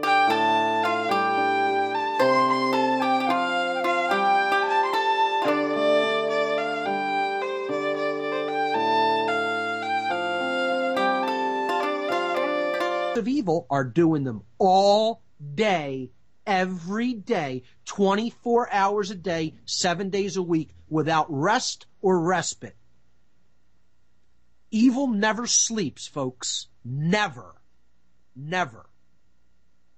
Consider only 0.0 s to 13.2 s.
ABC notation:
X:1
M:2/4
L:1/16
Q:1/4=110
K:none
V:1 name="Dizi"
z8 | z8 | c'4 a2 g2 | f3- f/2 g/2 f2 g2- |
g2 a2 a4 | d6 z2 | z8 | z8 |
z8 | z8 | z8 | z8 |]
V:2 name="Erhu"
g2 a4 f2 | g6 a2 | c'2 c'2 a2 g3/2 g/2 | f4 f2 g2- |
g2 a3/2 c'/2 a4 | d2 d4 d2 | f2 g4 c2 | d2 d2 d/2 c/2 d g2 |
a4 f4 | g2 f6 | g2 a4 d2 | f2 d4 d2 |]
V:3 name="Pipa"
G2 A4 F2 | G8 | c4 A2 G3/2 G/2 | F4 F2 G2- |
G G3 A3- A/2 F/2 | D6 z2 | z8 | z8 |
z8 | z8 | G2 A3 F D2 | F2 D2- D/2 G/2 F3 |]
V:4 name="Hammered dulcimer" clef=bass
D,2 A,,6 | G,2 D2 G4 | C,8 | F,6 G,2- |
G,8 | D,2 A,2 D4- | D2 G,6 | D,8 |
A,,8- | A,,2 F,2 C2 F2 | G,8 | F,8 |]